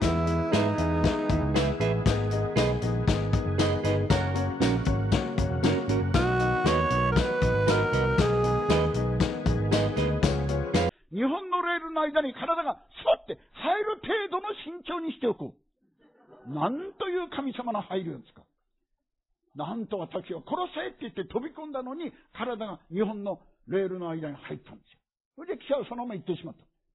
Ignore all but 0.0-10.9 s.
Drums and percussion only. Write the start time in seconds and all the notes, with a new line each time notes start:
0.01 kick, snare, closed hi-hat, tambourine
0.27 closed hi-hat
0.53 snare, closed hi-hat, tambourine
0.78 closed hi-hat
1.04 kick, snare, closed hi-hat, tambourine
1.29 kick, closed hi-hat
1.56 snare, closed hi-hat, tambourine
1.81 closed hi-hat
2.06 kick, snare, closed hi-hat, tambourine
2.31 closed hi-hat
2.57 snare, closed hi-hat, tambourine
2.82 closed hi-hat
3.08 kick, snare, closed hi-hat, tambourine
3.33 kick, closed hi-hat
3.59 snare, closed hi-hat, tambourine
3.84 snare, closed hi-hat
4.10 kick, snare, closed hi-hat, tambourine
4.35 closed hi-hat
4.61 snare, closed hi-hat, tambourine
4.85 kick, closed hi-hat
5.12 kick, snare, closed hi-hat, tambourine
5.38 kick, closed hi-hat
5.63 snare, closed hi-hat, tambourine
5.89 closed hi-hat
6.14 kick, snare, closed hi-hat, tambourine
6.40 closed hi-hat
6.66 snare, closed hi-hat, tambourine
6.90 closed hi-hat
7.16 kick, snare, closed hi-hat, tambourine
7.42 kick, closed hi-hat
7.68 snare, closed hi-hat, tambourine
7.93 closed hi-hat
8.18 kick, snare, closed hi-hat, tambourine
8.44 closed hi-hat
8.70 snare, closed hi-hat, tambourine
8.94 closed hi-hat
9.20 kick, snare, closed hi-hat, tambourine
9.46 kick, closed hi-hat
9.72 snare, closed hi-hat, tambourine
9.97 snare, closed hi-hat
10.23 kick, snare, closed hi-hat, tambourine
10.49 closed hi-hat
10.74 snare, closed hi-hat, tambourine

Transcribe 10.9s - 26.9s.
日本のレールの間に体が座って入る程度の慎重にしておこう。なんという神様の配慮ですか。なんと私は殺せって言って飛び込んだのに体が日本のレールの間に入ったんですよ。それで記者はそのまま行ってしまった。